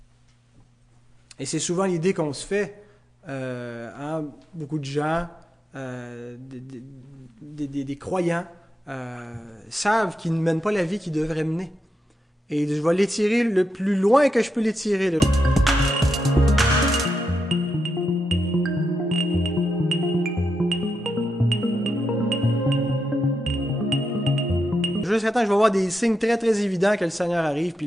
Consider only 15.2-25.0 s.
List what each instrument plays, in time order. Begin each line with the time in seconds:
Already playing: string machine C5 C#5
15.22 fm bass C#2, string machine C#3, synth arpeggio sound C#3, kick, closed hi-hat, claves
15.33 closed hi-hat
15.44 synth arpeggio sound C3, string machine A#3, claves
15.56 fm bass G#1, kick, closed hi-hat
15.68 synth arpeggio sound C#4, clap, closed hi-hat
15.79 synth arpeggio sound C#3, string machine D#5, closed hi-hat, claves
15.82 closed hi-hat, claves
15.85 closed hi-hat, claves
15.88 closed hi-hat, claves
15.91 claves
15.94 claves
15.96 claves
15.99 synth arpeggio sound C#2, kick, closed hi-hat, claves
16.04 string machine F5, closed hi-hat
16.08 closed hi-hat
16.11 closed hi-hat
16.14 closed hi-hat, claves
16.17 closed hi-hat
16.19 closed hi-hat
16.22 synth arpeggio sound C#3, closed hi-hat
16.25 closed hi-hat
16.37 fm bass C#2, synth arpeggio sound C#3
16.48 synth arpeggio sound G#3, closed hi-hat
16.59 synth arpeggio sound G#2, clap, closed hi-hat, claves
16.71 synth arpeggio sound C#3
16.82 synth arpeggio sound C#4, closed hi-hat
16.88 closed hi-hat
16.92 closed hi-hat
16.94 closed hi-hat, claves
16.96 closed hi-hat
17.00 closed hi-hat
17.03 synth arpeggio sound F3, string machine F3, closed hi-hat, claves
17.07 closed hi-hat
17.28 synth arpeggio sound F2
17.32 string machine D#4
17.51 synth arpeggio sound F3, claves
17.65 string machine G#4
17.74 synth arpeggio sound D#3
17.85 string machine G5, claves
17.97 synth arpeggio sound F4
18.08 synth arpeggio sound F3
18.31 synth arpeggio sound F2, claves
18.54 synth arpeggio sound F3
18.66 claves
18.77 synth arpeggio sound D#3
19.00 synth arpeggio sound F4
19.11 synth arpeggio sound F3, claves
19.14 claves
19.16 claves
19.18 claves
19.20 claves
19.34 synth arpeggio sound F2
19.46 claves
19.57 synth arpeggio sound F3
19.80 synth arpeggio sound D#3
19.91 claves
20.03 synth arpeggio sound F4
20.14 synth arpeggio sound F3
20.26 claves
20.37 synth arpeggio sound F2
20.60 synth arpeggio sound F3
20.72 string machine A#2, claves
20.81 string machine G#3, synth arpeggio sound G#3
21.06 string machine C#4, synth arpeggio sound A#4, claves
21.17 synth arpeggio sound A#3
21.40 synth arpeggio sound A#2
21.52 string machine C5, claves
21.63 synth arpeggio sound A#3
21.86 synth arpeggio sound G#3, claves
22.09 synth arpeggio sound A#4
22.20 synth arpeggio sound A#3
22.32 claves
22.43 synth arpeggio sound A#2
22.55 string machine C#3
22.66 synth arpeggio sound C#3
22.72 claves
22.89 synth arpeggio sound C3
22.97 string machine A#3
23.12 synth arpeggio sound C#4
23.23 synth arpeggio sound C#3
23.37 string machine F4 D#5
23.46 synth arpeggio sound C#2, claves
23.50 claves
23.54 claves
23.69 synth arpeggio sound C#3
23.81 synth arpeggio sound G#3
23.92 synth arpeggio sound C#3, claves
24.15 synth arpeggio sound G#3
24.26 synth arpeggio sound C#3, claves
24.38 string machine F3, claves
24.49 synth arpeggio sound F2
24.56 string machine D#4
24.72 synth arpeggio sound F3
24.84 claves
24.95 synth arpeggio sound G#3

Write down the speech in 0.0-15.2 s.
Et c'est souvent l'idée qu'on se fait euh, hein, beaucoup de gens, euh, des, croyants, euh, savent qu'ils ne mènent pas la vie qu'ils devraient mener. Et je vais l'étirer le plus loin que je peux l'étirer.